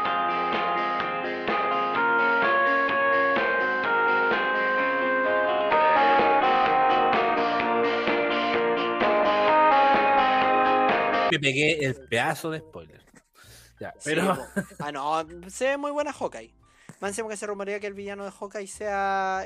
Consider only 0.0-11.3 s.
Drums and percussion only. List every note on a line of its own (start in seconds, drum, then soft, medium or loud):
0.05 kick medium
0.05 closed hi-hat medium
0.30 open hi-hat medium
0.53 kick medium
0.53 snare medium
0.53 closed hi-hat medium
0.77 open hi-hat medium
1.00 kick loud
1.00 closed hi-hat medium
1.24 open hi-hat medium
1.48 kick medium
1.48 snare loud
1.48 closed hi-hat medium
1.72 open hi-hat medium
1.95 kick medium
1.95 closed hi-hat medium
2.19 open hi-hat medium
2.42 kick medium
2.42 snare medium
2.66 open hi-hat medium
2.89 kick loud
2.89 closed hi-hat medium
3.12 open hi-hat medium
3.36 kick medium
3.36 snare loud
3.36 closed hi-hat medium
3.60 open hi-hat medium
3.84 kick medium
3.84 closed hi-hat medium
4.08 open hi-hat medium
4.31 kick medium
4.31 snare medium
4.31 closed hi-hat medium
4.55 open hi-hat medium
5.72 kick loud
5.72 crash medium
5.96 hi-hat pedal medium
5.96 open hi-hat medium
6.19 kick loud
6.19 snare loud
6.19 hi-hat pedal medium
6.19 open hi-hat medium
6.43 hi-hat pedal medium
6.43 open hi-hat medium
6.66 kick loud
6.66 hi-hat pedal medium
6.66 open hi-hat medium
6.90 hi-hat pedal medium
6.90 open hi-hat medium
7.13 kick loud
7.13 snare loud
7.13 hi-hat pedal medium
7.13 open hi-hat medium
7.37 hi-hat pedal medium
7.37 open hi-hat medium
7.60 kick loud
7.60 hi-hat pedal medium
7.60 open hi-hat medium
7.84 hi-hat pedal medium
7.84 open hi-hat medium
8.07 kick loud
8.07 snare loud
8.07 hi-hat pedal medium
8.07 open hi-hat medium
8.31 hi-hat pedal medium
8.31 open hi-hat medium
8.54 kick loud
8.54 hi-hat pedal medium
8.54 open hi-hat medium
8.77 hi-hat pedal medium
8.77 open hi-hat medium
9.00 kick loud
9.00 snare loud
9.00 hi-hat pedal medium
9.00 open hi-hat medium
9.25 hi-hat pedal medium
9.25 open hi-hat medium
9.48 kick medium
9.48 hi-hat pedal medium
9.48 open hi-hat medium
9.71 hi-hat pedal medium
9.71 open hi-hat medium
9.94 kick loud
9.94 snare loud
9.94 hi-hat pedal medium
9.94 open hi-hat medium
10.17 hi-hat pedal medium
10.17 open hi-hat medium
10.41 kick loud
10.41 hi-hat pedal medium
10.41 open hi-hat medium
10.65 hi-hat pedal medium
10.65 open hi-hat medium
10.89 kick loud
10.89 snare loud
10.89 hi-hat pedal medium
10.89 open hi-hat medium
11.13 hi-hat pedal medium
11.13 open hi-hat medium